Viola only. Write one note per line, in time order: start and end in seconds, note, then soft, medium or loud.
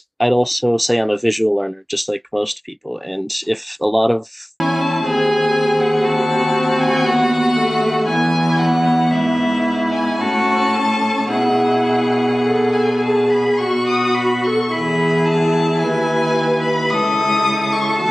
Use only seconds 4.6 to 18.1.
4.60 5.02 C#4 medium
5.06 6.03 C4 soft
6.05 7.06 C4 medium
7.05 7.57 B3 medium
7.56 8.08 A3 medium
8.06 10.19 B3 medium
10.20 11.31 C#4 medium
11.30 12.33 E4 soft
12.45 13.04 A4 medium
13.03 13.61 G#4 soft
13.59 14.48 F#4 medium
14.46 14.74 A4 medium
14.74 16.87 E4 soft
16.91 17.97 E4 soft
18.00 18.10 F#4 medium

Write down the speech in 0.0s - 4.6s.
I'd also say I'm a visual learner, just like most people. And if a lot of